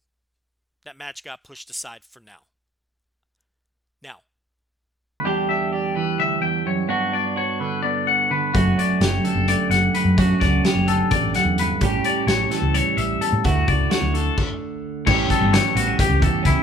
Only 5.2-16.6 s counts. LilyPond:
<<
  \new Staff \with { instrumentName = "Clean electric guitar" } { \time 7/8 \key d \major \tempo 4 = 129 g'8 e''8 d''8 b'8 e''8 g''8 cis''8 | fis'8 d''8 cis''8 b'8 d''8 fis''8 b'8 | fis'8 d''8 cis''8 a'8 d''8 fis''8 b'8 | fis'8 d''8 cis''8 a'8 d''8 fis''8 b'8 |
g'8 d''8 cis''8 a'8 cis''8 e''8 a'8 | fis'8 d''8 cis''8 a'8 r4. | cis''8 a'8 cis''8 fis'8 g'8 a'8 e'8 | }
  \new Staff \with { instrumentName = "Clean electric guitar" } { \time 7/8 \key d \major << { <g d' g'>8 d'8 g'2~ g'8 | <b d' fis'>8 d'8 fis'4 b4. | <a cis' fis'>8 cis'8 g'4 a4. | <a cis' fis'>8 cis'8 g'2~ g'8 |
<g cis' g'>8 cis'8 g'4 g4. | <a e' fis'>8 e'8 fis'4 r4. | <e g cis' g'>8 g'4 b16 cis'16 g'4 cis'8 | } \\ { <e, d>4. e8 d,8 e,8 fis,8 | g,4. d4. d8 | fis,4. d4. fis,8 | fis,4. d8 e,8 fis,8 g,8 |
a,4. e4. e,8 | d,4. d2 | a,4 e4. e,4 | } >> }
  \new Staff \with { instrumentName = "Fingered electric bass" } { \clef bass \time 7/8 \key d \major r2. r8 | r2. r8 | fis,,8 r8 fis,,8 r16 fis,,8 r16 fis,,8 r16 fis,16~ | fis,8 cis,8 r16 fis,,8. a,,8. e,8. |
a,,8 r8 a,,8 r16 cis,8 r16 a,,8 r16 a,16 | d,8 cis,8 r16 d,8. r4. | a,,8 r16 g,,8 r16 a,,8 r16 cis,8 r16 cis,16 r16 | }
  \new DrumStaff \with { instrumentName = "Drums" } \drummode { \time 7/8 r4 r4 r4. | r4 r4 r4. | <hh bd>8 hh8 <hh sn>8 hh8 hh8 <hh sn>8 hh8 | <hh bd>8 <hh bd sn>8 <hh sn>8 hh8 <hh bd>8 <hh sn>8 hh8 |
<hh bd>8 hh8 <hh sn>8 <hh sn>8 hh8 hh8 hh8 | <hh bd>8 <hh bd>8 <hh sn>8 hh8 <cymc bd>4. | <cymc bd>8 <hh bd sn>8 <hh sn>8 hh8 <hh bd sn>8 <hh bd>8 <hh bd sn>8 | }
>>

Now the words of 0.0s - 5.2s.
that match got pushed aside for now. Now,